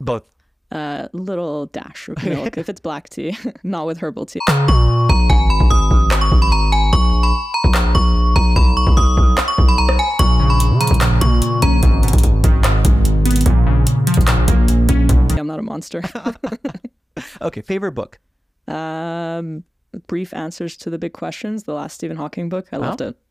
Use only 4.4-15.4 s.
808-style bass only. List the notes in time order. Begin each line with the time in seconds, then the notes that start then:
4.48 C#3
4.68 A#2
5.09 A#1
5.30 G#1
5.60 G#1
5.70 G#1
5.91 G#1
6.32 G#1
6.93 A#1
7.64 A#1
7.95 A#1
8.36 A#1
8.56 B1
8.87 B1
8.97 B1
9.17 B1
9.58 B1
10.19 A#1
10.70 C#3
10.91 A#1
11.21 A#2
11.62 A#1
11.83 G#1
12.13 G#1
12.23 G#1
12.44 G#1
12.85 G#1
13.46 A#1
14.17 A#1
14.48 A#1
14.89 A#1
15.09 B1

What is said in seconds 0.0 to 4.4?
Both. a little dash of milk if it's black tea, not with herbal tea.